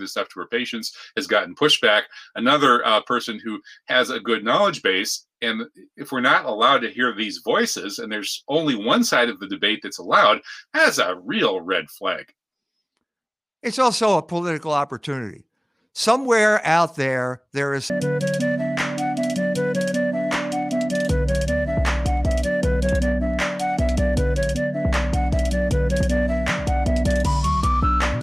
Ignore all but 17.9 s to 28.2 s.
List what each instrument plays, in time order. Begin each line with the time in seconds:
Already playing: synth keys D3 F#3 B3 D4 D5
18.01 synth keys D3, flute B4, closed hi-hat
18.21 synth keys F#3, flute C#5, closed hi-hat
18.27 closed hi-hat
18.34 closed hi-hat
18.39 synth keys B3, flute D5, closed hi-hat
18.59 synth keys D4, flute E5
18.78 synth keys D5, clap, closed hi-hat
18.97 synth keys D4, flute F#5, closed hi-hat
19.17 synth keys B3, flute E5, closed hi-hat
19.23 closed hi-hat
19.30 closed hi-hat
19.36 synth keys F#3, flute D5, closed hi-hat
19.55 synth keys D3, flute B4, closed hi-hat
19.75 synth keys F#3, flute C#5, closed hi-hat
19.81 closed hi-hat
19.88 closed hi-hat
19.94 synth keys B3, flute D5, closed hi-hat
20.13 synth keys D4, flute E5
20.32 synth keys D5, clap, closed hi-hat
20.52 synth keys D4, flute F#5, closed hi-hat
20.71 synth keys B3, flute E5, closed hi-hat
20.81 closed hi-hat
20.90 synth keys F#3, flute D5, closed hi-hat
20.95 closed hi-hat
21.00 closed hi-hat
21.05 closed hi-hat
21.09 808-style bass B1, synth keys D3, flute B4, closed hi-hat
21.28 synth keys F#3, flute C#5, closed hi-hat
21.35 closed hi-hat
21.41 closed hi-hat
21.47 808-style bass D2, synth keys B3, flute D5, closed hi-hat
21.63 808-style bass B1
21.67 synth keys D4, flute E5
21.77 808-style bass B1
21.86 synth keys D5, clap, closed hi-hat
22.05 808-style bass B1, synth keys D4, flute F#5, closed hi-hat
22.24 808-style bass B1, synth keys B3, flute E5, closed hi-hat
22.31 closed hi-hat
22.37 closed hi-hat
22.43 synth keys F#3, flute D5, closed hi-hat
22.63 808-style bass B1, synth keys D3, flute B4, closed hi-hat
22.82 synth keys F#3, flute C#5, closed hi-hat
22.89 808-style bass B1, closed hi-hat
22.95 closed hi-hat
23.01 synth keys B3, flute D5, closed hi-hat
23.21 synth keys D4, flute E5
23.40 synth keys D5, clap, closed hi-hat
23.60 synth keys D4, flute F#5, closed hi-hat
23.78 808-style bass B1, synth keys B3, flute E5, closed hi-hat
23.89 closed hi-hat
23.97 808-style bass B1, synth keys F#3, flute D5, closed hi-hat
24.17 808-style bass B1, synth keys D3, flute B4, closed hi-hat
24.36 808-style bass A1, synth keys F#3, flute C#5, closed hi-hat
24.43 808-style bass B1, closed hi-hat
24.49 closed hi-hat
24.55 synth keys B3, flute D5, closed hi-hat
24.74 synth keys D4, flute E5
24.85 808-style bass B1
24.94 synth keys D5, clap, closed hi-hat
25.13 808-style bass B1, synth keys D4, flute F#5, closed hi-hat
25.32 808-style bass B1, synth keys B3, flute E5, closed hi-hat
25.39 closed hi-hat
25.45 closed hi-hat
25.51 synth keys F#3, flute D5, closed hi-hat
25.71 808-style bass B1, synth keys D3, flute B4, closed hi-hat
25.90 synth keys F#3, flute C#5, closed hi-hat
25.96 808-style bass B1, closed hi-hat
26.03 closed hi-hat
26.09 synth keys B3, flute D5, closed hi-hat
26.28 synth keys D4, flute E5
26.47 808-style bass F#3, synth keys D5, clap, closed hi-hat
26.58 808-style bass B1
26.67 808-style bass B1, synth keys D4, flute F#5, closed hi-hat
26.86 808-style bass B1, synth keys B3, flute E5, closed hi-hat
26.96 closed hi-hat
27.05 808-style bass B1, synth keys F#3, flute D5, closed hi-hat
27.10 closed hi-hat
27.16 closed hi-hat
27.20 closed hi-hat
27.25 808-style bass B1, synth keys D3, flute B5, closed hi-hat, crash
27.43 808-style bass D2, synth keys F#3, flute C#6, closed hi-hat
27.54 808-style bass B1
27.63 808-style bass B1, synth keys B3, flute D6, closed hi-hat
27.82 808-style bass B1, synth keys D4, flute E6
28.02 synth keys D5, clap, closed hi-hat
28.12 808-style bass B2